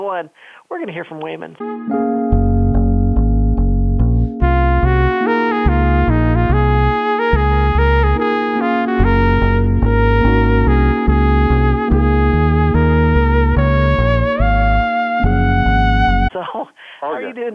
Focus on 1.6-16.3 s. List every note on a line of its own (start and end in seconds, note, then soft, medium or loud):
1.60 1.84 A#3 medium
1.60 1.86 D#4 medium
1.60 1.87 F4 medium
1.60 1.74 G#4 medium
1.60 1.87 G#4 medium
1.88 1.97 A3 medium
1.88 5.20 C#4 medium
1.88 5.20 F5 medium
1.94 5.19 A#3 medium
1.94 5.22 G#4 medium
2.32 2.70 F#1 medium
2.74 3.12 F#1 medium
3.16 3.54 G#1 medium
3.57 3.95 F#1 medium
3.99 4.22 A#1 loud
4.42 4.79 C2 medium
4.42 4.87 F4 loud
4.83 5.06 C2 medium
4.83 5.28 F#4 loud
5.21 8.10 A#3 medium
5.21 8.11 D#4 medium
5.25 8.12 F4 medium
5.25 8.13 G#4 medium
5.25 5.53 A#4 loud
5.52 5.70 G#4 loud
5.66 6.04 C#2 medium
5.66 6.11 F4 loud
6.07 6.46 A#1 loud
6.07 6.37 D#4 medium
6.36 6.54 F4 medium
6.49 6.87 C2 medium
6.49 7.21 G#4 loud
7.19 7.38 A#4 loud
7.33 7.71 C#2 medium
7.33 7.80 G#4 loud
7.75 8.13 C#2 medium
7.75 8.05 A#4 loud
8.04 8.18 G#4 loud
8.15 8.54 A#3 medium
8.15 8.57 D#4 medium
8.15 8.57 F4 medium
8.15 8.59 A#4 medium
8.20 8.63 G#4 loud
8.55 10.19 A#3 medium
8.55 10.20 C#4 medium
8.55 10.21 F4 medium
8.61 8.85 F4 loud
8.61 10.22 G#4 medium
8.87 9.06 F#4 medium
8.99 9.37 F#1 loud
9.04 9.61 A#4 loud
9.41 9.79 F#1 medium
9.82 10.20 G#1 loud
9.82 10.69 A#4 loud
10.21 10.62 G#1 loud
10.21 11.85 A#3 medium
10.21 11.87 C#4 medium
10.25 11.88 D#4 medium
10.25 11.89 F#4 medium
10.66 10.89 C2 medium
10.66 11.07 G#4 medium
11.07 11.45 C#2 medium
11.07 11.87 G#4 medium
11.50 11.73 C2 medium
11.88 12.29 C#2 loud
11.88 15.18 A#3 medium
11.88 15.19 D#4 medium
11.88 15.19 F4 medium
11.88 12.76 G#4 medium
11.94 15.21 G#4 medium
12.33 12.71 D#2 medium
12.74 13.12 D#2 medium
12.74 13.57 A#4 medium
13.15 13.53 C#2 medium
13.56 13.95 C#2 loud
13.56 14.42 C#5 loud
13.98 14.22 A#1 medium
14.40 14.78 G#1 medium
14.40 15.24 F5 medium
15.20 15.61 F#1 loud
15.20 16.29 A#3 medium
15.20 16.29 C#4 medium
15.24 16.29 F3 medium
15.24 16.29 G#4 medium
15.24 16.29 F#5 loud
15.65 16.03 G#1 medium
16.07 16.29 F#1 medium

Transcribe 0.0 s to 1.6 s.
won. We're going to hear from Wayman.